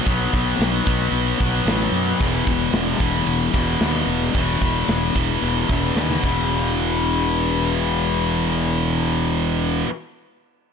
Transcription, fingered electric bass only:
X:1
M:4/4
L:1/8
Q:1/4=112
K:Bphr
V:1 name="Fingered electric bass" clef=bass
B,,, B,,, B,,, B,,, B,,, B,,, A,,, F,, | E,,, E,,, E,,, E,,, E,,, E,,, ^D,, E,,, | E,,, E,,, E,,, E,,, E,,, E,,, ^D,, E,,,- | E,,,8- |
E,,,8 |]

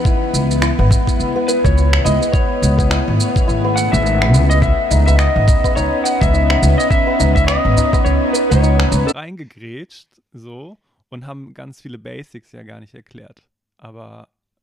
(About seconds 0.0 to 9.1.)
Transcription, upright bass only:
X:1
M:4/4
L:1/16
Q:"Swing 16ths" 1/4=105
K:C#m
V:1 name="Upright bass" clef=bass
z2 C,,2 z G,,, z2 C,, z2 C,,2 z C,, z | z2 C,,2 z G,,, z2 G,,,2 z G,,,3 C,,2 | z2 C,,2 z G,,, z2 C,, z2 C,,2 z C,, z | z2 C,,2 z G,,, z2 C,, z2 C,,2 z C,, z |]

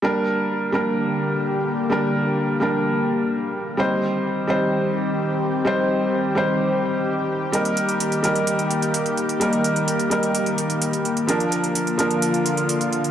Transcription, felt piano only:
X:1
M:4/4
L:1/8
Q:1/4=128
K:Gm
V:1 name="Felt piano"
[G,B,DB]3 [G,B,DB]4- [G,B,DB] | [G,B,DB]3 [G,B,DB]4- [G,B,DB] | [G,CEc]3 [G,CEc]4- [G,CEc] | [G,CEc]3 [G,CEc]4- [G,CEc] |
[G,B,EB]3 [G,B,EB]4- [G,B,EB] | [G,B,EB]3 [G,B,EB]4- [G,B,EB] | [F,B,DB]3 [F,B,DB]4- [F,B,DB] |]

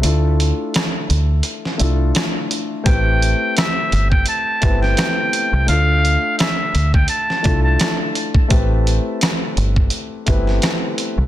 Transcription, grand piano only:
X:1
M:4/4
L:1/8
Q:"Swing 16ths" 1/4=85
K:Am
V:1 name="Grand piano"
[A,DEFA]3 z2 [A,DEFA]2 z | [A,CEGB]3 z2 [A,B,CEGB]2 z | [A,DFA]3 z2 [A,DEFA]2 z | [A,CEGB]3 z2 [A,B,CEGB]2 z |]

